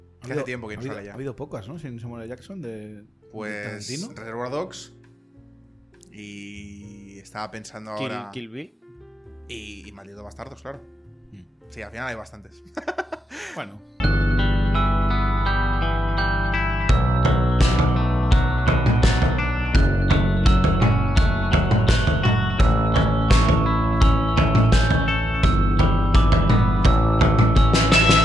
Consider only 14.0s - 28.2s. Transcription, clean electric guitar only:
\new Staff \with { instrumentName = "Clean electric guitar" } { \clef bass \time 4/4 \key b \minor \tempo 4 = 84 e,8 g8 e8 b8 g8 e8 g8 e'8 | b,,8 fis8 b,8 a8 fis8 b,8 fis8 d'8 | fis,8 a8 fis8 cis'8 a8 fis8 a8 fis'8 | a,8 cis'8 a8 e'8 cis'8 a8 cis'8 a'8 |
e,8 g8 e8 b8 a,8 a8 cis'8 a'8 | }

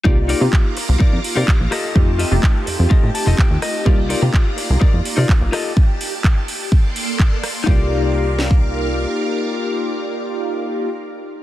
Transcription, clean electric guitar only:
\new Staff \with { instrumentName = "Clean electric guitar" } { \time 4/4 \key c \dorian \tempo 4 = 126 << { r1 | r2 r8 a''8 g''8 ees''8 | r1 | r1 |
r1 | r1 | } \\ { <ees' f' bes' d''>16 r16 <ees' f' bes' d''>16 r4 r16 <ees' f' bes' d''>8 r16 <ees' f' bes' d''>16 r8 <f' g' a' ees''>8~ | <f' g' a' ees''>16 r16 <f' g' a' ees''>16 r4 r16 <f' g' a' ees''>8 r16 <f' g' a' ees''>16 r4 | <ees' f' bes' d''>16 r16 <ees' f' bes' d''>16 r4 r16 <ees' f' bes' d''>8 r16 <ees' f' bes' d''>16 r8 <f' g' a' ees''>8 | r1 |
<ees' f' bes' d''>1~ | <ees' f' bes' d''>1 | } >> }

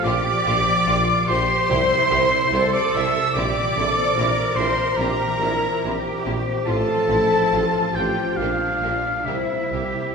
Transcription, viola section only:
\new Staff \with { instrumentName = "Viola section" } { \time 4/4 \key c \mixolydian \tempo 4 = 72 d''4. c''4.~ c''16 d''16 e''8 | d''4. c''8 bes'4. r8 | a'4. g'8 f'4 e'4 | }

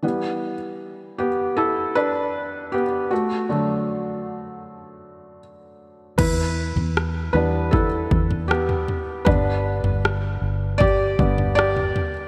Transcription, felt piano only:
<<
  \new Staff \with { instrumentName = "Felt piano" } { \time 4/4 \key e \minor \tempo 4 = 78 r4. <b g'>8 <e' a'>8 <d' b'>4 <b g'>8 | <a fis'>2. r4 | <e' b'>4 r8 <d' b'>8 <e' a'>4 <b g'>4 | <d' b'>2 <g' d''>4 <g' d''>8. r16 | }
  \new Staff \with { instrumentName = "Felt piano" } { \clef bass \time 4/4 \key e \minor <e g b>8 r2. r8 | r8 <d fis a>2.~ <d fis a>8 | r4. <e g b>8 r2 | <d g b>2~ <d g b>8 <d g b>8 r4 | }
>>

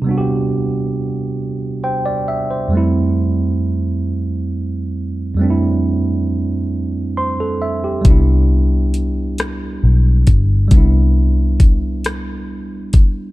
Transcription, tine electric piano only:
<<
  \new Staff \with { instrumentName = "Tine electric piano" } { \time 6/8 \key c \major \tempo 4. = 45 r2 <c'' g''>16 d''16 e''16 c''16~ | c''16 r2 r8. | r2 <c'' c'''>16 a'16 e''16 g'16~ | g'16 r2 r8. |
r2. | }
  \new Staff \with { instrumentName = "Tine electric piano" } { \time 6/8 \key c \major <c g b d' fis' g'>2. | <f, g a c' e'>2. | <f, g a c' d' e'>2. | <g b d' e'>2. |
<g b d' e'>2. | }
>>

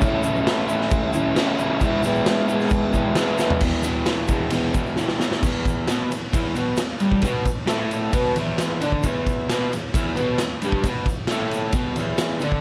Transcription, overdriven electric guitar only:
\new Staff \with { instrumentName = "Overdriven electric guitar" } { \clef bass \time 4/4 \key e \major \tempo 4 = 133 <cis a cis' e'>8 <a cis' e'>4 <a cis' e'>4 <a cis' e'>8 <cis a cis' e'>8 <a cis' e'>8 | <e gis b e'>8 <gis b e'>4 <gis b e'>4 <gis b e'>8 <e gis b e'>8 <gis b e'>8 | <e, b, e>8 <e, b, e>8 <e, b, e>8 <e, b, e>8 <e, b, e>8 <e, b, e>8 <e, b, e>8 <e, b, e>8 | <e, e>4 <b, b>8 e,8 <e, e>8 <b, b>8 e,8 <g, g>8 |
<b, b>8 r8 <a, a>4 <b, b>8 <e, e>4 <d d'>8 | <e, e>4 <b, b>8 e,8 <e, e>8 <b, b>8 e,8 <g, g>8 | <b, b>8 r8 <a, a>4 <b, b>8 <e, e>4 <d d'>8 | }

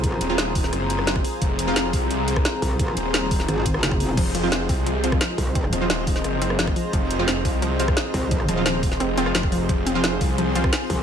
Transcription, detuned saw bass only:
\new Staff \with { instrumentName = "Detuned saw bass" } { \clef bass \time 4/4 \key f \minor \tempo 4 = 174 r8 ees,,4. ges,,4. r8 | f,,4. c,4. r4 | r8 ees,,4. r2 | f,,4. c,4. r4 |
r8 ees,,4. ges,,4. r8 | f,,4. c,4. r4 | r8 ees,,4. f,,2 | f,,4. c,4. r4 | }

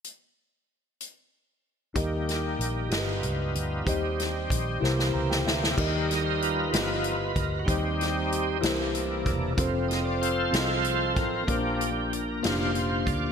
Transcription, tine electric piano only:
<<
  \new Staff \with { instrumentName = "Tine electric piano" } { \time 6/8 \key ees \major \tempo 4. = 63 << { r2. | r2. | r2 bes''16 g''16 e''8 | r2. |
r2. | r2. | r2. | } \\ { r2. | <ees' g' bes' ees''>4 r8 <f' g' bes' b' ees''>4 r8 | <ees' g' c'' ees''>4 r8 <e' g' bes' c''>4 r8 | <ees' g' bes' ees''>4 r8 <f' g' b' ees''>4 r8 |
<ees' g' c'' ees''>4 r8 <e' g' bes' c''>4 r8 | <c' f' a' c''>4 r8 <c' f' aes' a' ees''>4 r8 | <bes des' d' f' bes'>4 r8 <bes des' d' f' g'>4 r8 | } >> }
  \new Staff \with { instrumentName = "Tine electric piano" } { \clef bass \time 6/8 \key ees \major r2. | ees4. g,4. | ees4. c4. | ees4. g,4. |
ees4. c4. | r2. | bes,4. r4. | }
>>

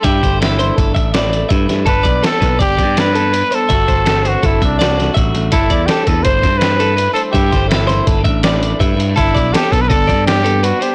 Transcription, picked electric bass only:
\new Staff \with { instrumentName = "Picked electric bass" } { \clef bass \time 5/4 \key g \major \tempo 4 = 164 g,8 g,,4. g,,8 a,,4. g,8 g,8 | g,,8 b,,8 r8 b,,8 g,,8 g,2 r8 | g,,8 g,,4. g,,8 c,4. a,,8 a,,8 | g,,8 e,8 r8 e,8 g,,8 g,2 r8 |
g,8 g,,4. g,,8 a,,4. g,8 g,8 | g,,8 b,,8 r8 b,,8 g,,8 g,2 r8 | }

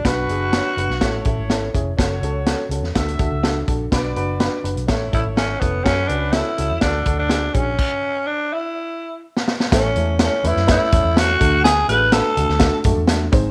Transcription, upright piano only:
<<
  \new Staff \with { instrumentName = "Upright piano" } { \time 4/4 \key a \major \tempo 4 = 124 <d' fis' b'>8 <d' fis' gis'>8 <d' fis' cis''>8 <d' fis' b'>8 <cis' e' a'>8 <cis' e' a'>8 <cis' e' a'>8 <cis' e' gis'>8 | <cis' fis' a'>8 <cis' fis' a'>8 <cis' fis' a'>8 <cis' fis' a'>8 <d' fis' a'>8 <d' fis' a'>8 <d' fis' a'>8 <d' fis' a'>8 | <d' fis' b'>8 <d' fis' b'>8 <d' fis' b'>8 <d' fis' b'>8 <cis' e' a'>8 <cis' e' a'>8 <cis' e' a'>8 <cis' e' a'>8 | <cis' fis' a'>8 <cis' fis' b'>8 <cis' fis' a'>8 <cis' fis' a'>8 <d' fis' a'>8 <d' fis' a'>8 <d' fis' gis'>8 <d' fis' gis'>8 |
r1 | <a cis' e' a'>8 <a cis' e' a'>8 <a cis' e' a'>8 <a cis' e' b'>8 <a cis' e' b'>8 <a cis' e' a'>8 <a cis' e' a'>8 <a d' fis' a'>8~ | <a d' fis' a'>8 <a d' fis' gis'>8 <a d' fis' b'>8 <a d' fis' a'>8 <a d' fis' a'>8 <a d' fis' a'>8 <a d' fis' a'>8 <bis dis' gis' bis'>8 | }
  \new Staff \with { instrumentName = "Upright piano" } { \clef bass \time 4/4 \key a \major b,4. r8 a4. r8 | r1 | b,4. r8 a4. r8 | r2 d4. r8 |
r1 | a,4. r2 d8~ | d4 r2 r8 gis,8 | }
>>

